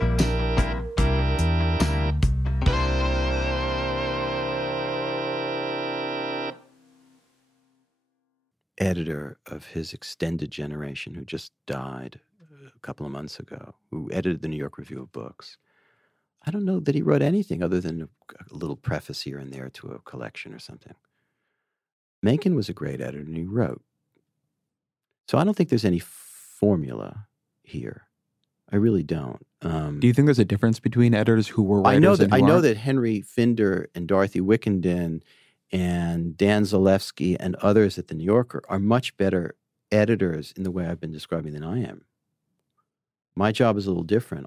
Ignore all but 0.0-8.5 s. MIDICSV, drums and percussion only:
0, 0, Header, 1, 2, 480
1, 0, Start_track
1, 0, Tempo, 787402
1, 595, Tempo, 841515
1, 1554, Time_signature, 4, 2, 24, 8
1, 1555, Tempo, 881057
1, 4743, End_track
2, 0, Start_track
2, 0, Title_t, "Drums"
2, 113, Note_on_c, 9, 42, 76
2, 113, Note_on_c, 9, 54, 102
2, 121, Note_on_c, 9, 38, 108
2, 174, Note_off_c, 9, 42, 0
2, 174, Note_off_c, 9, 54, 0
2, 182, Note_off_c, 9, 38, 0
2, 354, Note_on_c, 9, 36, 74
2, 357, Note_on_c, 9, 42, 62
2, 415, Note_off_c, 9, 36, 0
2, 418, Note_off_c, 9, 42, 0
2, 597, Note_on_c, 9, 36, 83
2, 598, Note_on_c, 9, 42, 73
2, 654, Note_off_c, 9, 36, 0
2, 655, Note_off_c, 9, 42, 0
2, 829, Note_on_c, 9, 42, 59
2, 886, Note_off_c, 9, 42, 0
2, 1066, Note_on_c, 9, 42, 76
2, 1066, Note_on_c, 9, 54, 102
2, 1073, Note_on_c, 9, 38, 97
2, 1123, Note_off_c, 9, 42, 0
2, 1123, Note_off_c, 9, 54, 0
2, 1130, Note_off_c, 9, 38, 0
2, 1308, Note_on_c, 9, 36, 83
2, 1308, Note_on_c, 9, 42, 55
2, 1365, Note_off_c, 9, 36, 0
2, 1365, Note_off_c, 9, 42, 0
2, 1556, Note_on_c, 9, 43, 84
2, 1556, Note_on_c, 9, 52, 77
2, 1557, Note_on_c, 9, 36, 94
2, 1611, Note_off_c, 9, 36, 0
2, 1611, Note_off_c, 9, 43, 0
2, 1611, Note_off_c, 9, 52, 0
2, 4743, End_track
0, 0, End_of_file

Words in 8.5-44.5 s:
editor of his extended generation, who just died a couple of months ago, who edited the New York Review of Books. I don't know that he wrote anything other than a, a little preface here and there to a collection or something. Mencken was a great editor and he wrote. So I don't think there's any formula here. I really don't. Um, Do you think there's a difference between editors who were writers? I know that I know that Henry Finder and Dorothy Wickenden and Dan Zalewski and others at the New Yorker are much better editors in the way I've been describing than I am. My job is a little different.